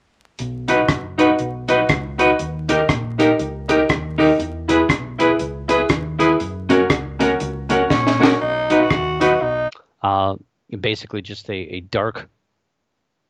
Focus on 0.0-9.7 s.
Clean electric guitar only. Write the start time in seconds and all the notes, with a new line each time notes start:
0.69 D#4 F#4 B4
1.18 D#4 F#4 B4
1.69 D#4 F#4 B4
2.19 D#4 F#4 B4
2.69 D#4 G4 A#4
3.19 D#4 G4 A#4
3.69 D#4 G4 A#4
4.18 D#4 G4 A#4
4.69 E4 G#4 B4
5.19 E4 G#4 B4
5.69 E4 G#4 B4
6.19 E4 G#4 B4
6.69 C#4 F#4 A#4
7.20 C#4 F#4 A#4
7.41 muted clean electric guitar stroke
7.71 C#4 F#4 A#4
8.21 C#4 F#4 A#4
8.70 D#4 F#4 B4
9.21 D#4 F#4 B4